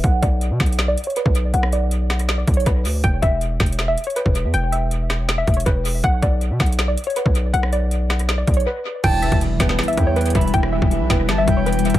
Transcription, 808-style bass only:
\new Staff \with { instrumentName = "808-style bass" } { \clef bass \time 4/4 \key e \dorian \tempo 4 = 160 b,,8 b,,8. b,16 b,,4 r8. b,,8. | b,,2~ b,,8 b,,8 b,,8 d,8 | e,,8 e,,4 e,,4 r8. e,,8 e,16 | e,,2~ e,,8 e,,8 e,,4 |
b,,8 b,,8. b,16 b,,4 r8. b,,8. | b,,2~ b,,8 b,,8 r4 | e,,8. e,,8. e,,8 r8 e,4 e,,8 | e,,8. e,,8 b,,16 e,,8 g,,8 e,,4~ e,,16 e,,16 | }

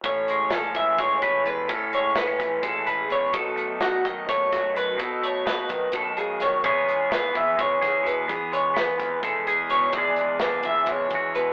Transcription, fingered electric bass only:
\new Staff \with { instrumentName = "Fingered electric bass" } { \clef bass \time 7/8 \key e \major \tempo 4 = 127 a,,4. a,,8 a,,8 a,,4 | a,4. a,,8 a,,4. | b,,4. b,,8 b,,8 b,,4 | b,4. b,,8 b,,4. |
e,4. e,8 e,8 e,4 | e4. e,8 e,4. | e,4. e,8 e,8 e,4 | }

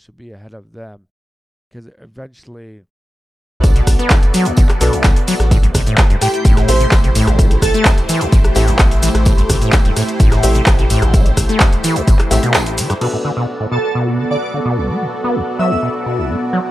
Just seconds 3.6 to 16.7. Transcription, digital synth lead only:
\new Staff \with { instrumentName = "Digital synth lead" } { \time 4/4 \key a \mixolydian \tempo 4 = 128 r1 | r4. g'16 g'16 r8 c''16 r4 r16 | r8 a'16 a'16 r2. | r1 |
r1 | r4. a'16 a'16 r8. d''16 d''16 r8. | r4. e''16 e''16 r2 | }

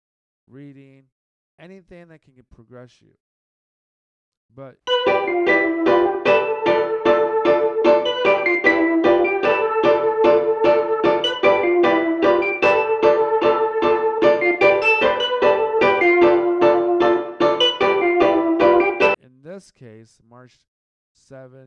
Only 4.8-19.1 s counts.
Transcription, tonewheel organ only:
\new Staff \with { instrumentName = "Tonewheel organ" } { \time 4/4 \key g \mixolydian \tempo 4 = 151 b'8 g'8 f'8 e'4 f'8 g'8 a'8~ | a'2.~ a'8 r8 | b'8 g'8 f'8 e'4 f'8 g'8 a'8~ | a'2.~ a'8 r8 |
b'8 g'8 f'8 e'4 f'8 g'8 a'8~ | a'2.~ a'8 r8 | f'8 g'8 a'8 c''8 b'8 a'4 g'8 | f'2. r4 |
b'8 g'8 f'8 e'4 f'8 g'8 a'8 | }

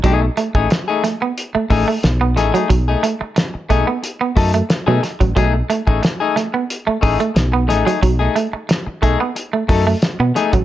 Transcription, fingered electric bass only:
\new Staff \with { instrumentName = "Fingered electric bass" } { \clef bass \time 4/4 \key b \mixolydian \tempo 4 = 90 b,,8 r16 a,,16 r4. a,,16 r16 b,,8 a,,16 r16 | b,,8 r4 b,,16 r8. fis,8 r16 b,16 r16 a,,16 | b,,8 r16 a,,16 r4. a,,16 r16 b,,8 a,,16 r16 | b,,8 r4 b,,16 r8. fis,8 r16 b,16 r16 a,,16 | }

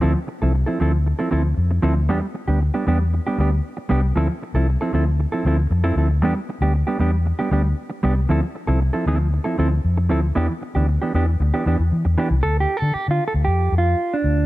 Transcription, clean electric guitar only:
\new Staff \with { instrumentName = "Clean electric guitar" } { \time 4/4 \key d \dorian \tempo 4 = 116 <f c' e' a'>16 r8 <f c' e' a'>16 r16 <f c' e' a'>16 <f c' e' a'>16 r8 <f c' e' a'>16 <f c' e' a'>16 r8. <f c' e' a'>16 r16 | <g b d' g'>16 r8 <g b d' g'>16 r16 <g b d' g'>16 <g b d' g'>16 r8 <g b d' g'>16 <g b d' g'>16 r8. <g b d' g'>16 r16 | <f c' e' a'>16 r8 <f c' e' a'>16 r16 <f c' e' a'>16 <f c' e' a'>16 r8 <f c' e' a'>16 <f c' e' a'>16 r8 <f c' e' a'>16 <f c' e' a'>16 r16 | <g b d' g'>16 r8 <g b d' g'>16 r16 <g b d' g'>16 <g b d' g'>16 r8 <g b d' g'>16 <g b d' g'>16 r8. <g b d' g'>16 r16 |
<f c' e' a'>16 r8 <f c' e' a'>16 r16 <f c' e' a'>16 <f c' e' a'>8 r16 <f c' e' a'>16 <f c' e' a'>16 r8. <f c' e' a'>16 r16 | <e b d' g'>16 r8 <e b d' g'>16 r16 <e b d' g'>16 <e b d' g'>16 r8 <e b d' g'>16 <e b d' g'>16 r8. <e b d' g'>16 r16 | \tuplet 3/2 { a'8 g'8 a'8 g'8 f'8 a'8 g'4 f'8~ f'8 d'4 } | }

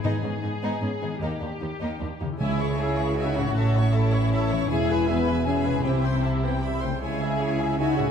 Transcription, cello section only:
\new Staff \with { instrumentName = "Cello section" } { \clef bass \time 3/4 \key cis \minor \tempo 4 = 156 gis,8 gis,8 gis,8 gis,8 gis,8 gis,8 | dis,8 dis,8 dis,8 dis,8 dis,8 dis,8 | cis2. | a,2. |
e,2. | c2~ c8 r8 | cis2. | }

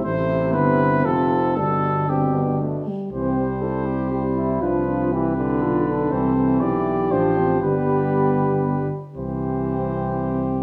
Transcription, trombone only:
\new Staff \with { instrumentName = "Trombone" } { \clef bass \time 3/4 \key c \major \tempo 4 = 119 c2 c4 | b,4 b,4. r8 | e8 g4. g4 | f4 e8 d4. |
e8 e4. f4 | g2~ g8 r8 | e2. | }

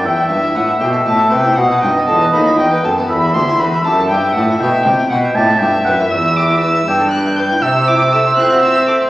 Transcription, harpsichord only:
<<
  \new Staff \with { instrumentName = "Harpsichord" } { \time 12/8 \key e \minor \tempo 4. = 79 r16 e''16 g'16 e'16 b'16 e''16 g'16 a'16 g'16 e''16 b'16 e'16 r16 b'16 dis'16 b16 a'16 b'16 dis'16 e'16 dis'16 b'16 a'16 b16 | r16 e''16 g'16 e'16 b'16 e''16 g'16 a'16 g'16 e''16 b'16 e'16 b16 e''16 g'16 e'16 b'16 e''16 g'16 a'16 g'16 e''16 b'16 e'16 | r16 e''16 g'16 e'16 b'16 e''16 g'16 a'16 g'16 e''16 b'16 e'16 r16 c''16 e'16 c'16 a'16 c''16 e'16 fis'16 e'16 c''16 a'16 c'16 | }
  \new Staff \with { instrumentName = "Harpsichord" } { \clef bass \time 12/8 \key e \minor e,8 g,8 a,8 b,8 a,8 c8 b,8 g,8 e,8 dis,8 e,8 fis,8 | e,8 d,8 e,8 fis,8 g,8 a,8 b,8 c8 b,8 a,8 g,8 fis,8 | e,4. g,4. c4. c'4. | }
>>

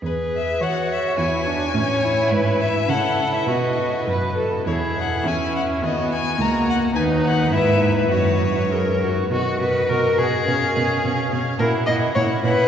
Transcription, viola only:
\new Staff \with { instrumentName = "Viola" } { \time 2/4 \key e \major \tempo 4 = 105 gis'4 fis'4 | e'8 d'8 cis'8 e'8~ | e'4 e'4 | fis'4 b'8 a'8 |
\key b \major e'4 cis'4 | b4 ais4 | dis'4 e'4 | fis'4 gis'8 fis'8 |
fis'8 fis'8 fis'8 fis'8 | cis'8 cis'8 cis'8 cis'8 | e'8 e'8 e'8 e'8 | }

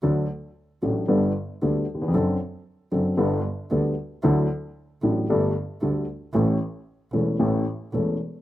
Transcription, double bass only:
\new Staff \with { instrumentName = "Double bass" } { \clef bass \time 4/4 \key d \major \tempo 4 = 114 d,8 r4 a,,8 g,,8 r8 d,8 r8 | fis,,8 r4 fis,,8 g,,8 r8 d,8 r8 | d,8 r4 a,,8 g,,8 r8 d,8 r8 | a,,8 r4 e,,8 a,,8 r8 e,,8 r8 | }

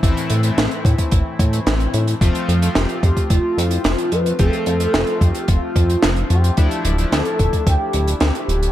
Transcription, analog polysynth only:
\new Staff \with { instrumentName = "Analog polysynth" } { \time 4/4 \key f \lydian \tempo 4 = 110 <a, e a c' e'>8. <a, e a c' e'>2.~ <a, e a c' e'>16 | <f a c' f'>8. <f a c' f'>2.~ <f a c' f'>16 | <f a c' f'>8. <f a c' f'>2.~ <f a c' f'>16 | <f a d' e'>8. <f a d' e'>2.~ <f a d' e'>16 | }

